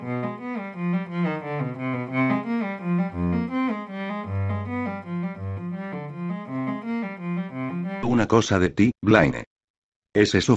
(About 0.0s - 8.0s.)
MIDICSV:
0, 0, Header, 1, 2, 480
1, 0, Start_track
1, 0, Key_signature, -3, "minor"
1, 0, Tempo, 688863
1, 26, Time_signature, 6, 3, 24, 8
1, 2424, Tempo, 775194
1, 3384, Tempo, 728155
1, 4344, Tempo, 697674
1, 5405, End_track
2, 0, Start_track
2, 0, Title_t, "Cello"
2, 0, Program_c, 0, 42
2, 27, Note_on_c, 0, 47, 65
2, 151, Note_off_c, 0, 47, 0
2, 163, Note_on_c, 0, 56, 54
2, 281, Note_off_c, 0, 56, 0
2, 283, Note_on_c, 0, 59, 54
2, 397, Note_off_c, 0, 59, 0
2, 404, Note_on_c, 0, 55, 54
2, 518, Note_off_c, 0, 55, 0
2, 533, Note_on_c, 0, 53, 54
2, 639, Note_off_c, 0, 53, 0
2, 649, Note_on_c, 0, 55, 49
2, 758, Note_off_c, 0, 55, 0
2, 760, Note_on_c, 0, 53, 63
2, 869, Note_off_c, 0, 53, 0
2, 876, Note_on_c, 0, 51, 55
2, 988, Note_off_c, 0, 51, 0
2, 1000, Note_on_c, 0, 50, 55
2, 1107, Note_off_c, 0, 50, 0
2, 1123, Note_on_c, 0, 47, 57
2, 1230, Note_off_c, 0, 47, 0
2, 1238, Note_on_c, 0, 48, 56
2, 1345, Note_off_c, 0, 48, 0
2, 1348, Note_on_c, 0, 47, 62
2, 1462, Note_off_c, 0, 47, 0
2, 1466, Note_on_c, 0, 48, 80
2, 1578, Note_off_c, 0, 48, 0
2, 1600, Note_on_c, 0, 56, 69
2, 1707, Note_off_c, 0, 56, 0
2, 1715, Note_on_c, 0, 58, 64
2, 1821, Note_off_c, 0, 58, 0
2, 1831, Note_on_c, 0, 55, 63
2, 1940, Note_off_c, 0, 55, 0
2, 1961, Note_on_c, 0, 53, 64
2, 2063, Note_off_c, 0, 53, 0
2, 2077, Note_on_c, 0, 55, 60
2, 2185, Note_off_c, 0, 55, 0
2, 2185, Note_on_c, 0, 41, 72
2, 2300, Note_off_c, 0, 41, 0
2, 2317, Note_on_c, 0, 58, 60
2, 2433, Note_off_c, 0, 58, 0
2, 2443, Note_on_c, 0, 60, 62
2, 2548, Note_off_c, 0, 60, 0
2, 2565, Note_on_c, 0, 56, 55
2, 2674, Note_off_c, 0, 56, 0
2, 2686, Note_on_c, 0, 55, 57
2, 2795, Note_off_c, 0, 55, 0
2, 2806, Note_on_c, 0, 56, 55
2, 2918, Note_on_c, 0, 43, 59
2, 2920, Note_off_c, 0, 56, 0
2, 3035, Note_off_c, 0, 43, 0
2, 3053, Note_on_c, 0, 56, 47
2, 3163, Note_off_c, 0, 56, 0
2, 3170, Note_on_c, 0, 59, 50
2, 3276, Note_off_c, 0, 59, 0
2, 3278, Note_on_c, 0, 55, 49
2, 3387, Note_off_c, 0, 55, 0
2, 3402, Note_on_c, 0, 53, 44
2, 3509, Note_off_c, 0, 53, 0
2, 3516, Note_on_c, 0, 55, 44
2, 3622, Note_on_c, 0, 43, 47
2, 3627, Note_off_c, 0, 55, 0
2, 3737, Note_off_c, 0, 43, 0
2, 3739, Note_on_c, 0, 53, 43
2, 3853, Note_on_c, 0, 55, 42
2, 3860, Note_off_c, 0, 53, 0
2, 3971, Note_on_c, 0, 50, 41
2, 3976, Note_off_c, 0, 55, 0
2, 4099, Note_off_c, 0, 50, 0
2, 4107, Note_on_c, 0, 53, 39
2, 4218, Note_on_c, 0, 56, 45
2, 4224, Note_off_c, 0, 53, 0
2, 4339, Note_off_c, 0, 56, 0
2, 4347, Note_on_c, 0, 48, 60
2, 4463, Note_off_c, 0, 48, 0
2, 4472, Note_on_c, 0, 56, 52
2, 4588, Note_off_c, 0, 56, 0
2, 4596, Note_on_c, 0, 58, 52
2, 4708, Note_off_c, 0, 58, 0
2, 4717, Note_on_c, 0, 55, 49
2, 4830, Note_off_c, 0, 55, 0
2, 4836, Note_on_c, 0, 53, 50
2, 4946, Note_off_c, 0, 53, 0
2, 4952, Note_on_c, 0, 55, 46
2, 5059, Note_on_c, 0, 48, 53
2, 5064, Note_off_c, 0, 55, 0
2, 5175, Note_off_c, 0, 48, 0
2, 5177, Note_on_c, 0, 53, 49
2, 5291, Note_on_c, 0, 55, 52
2, 5298, Note_off_c, 0, 53, 0
2, 5405, Note_off_c, 0, 55, 0
2, 5405, End_track
0, 0, End_of_file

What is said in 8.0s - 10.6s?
una cosa de ti, Blaine. ¿Es eso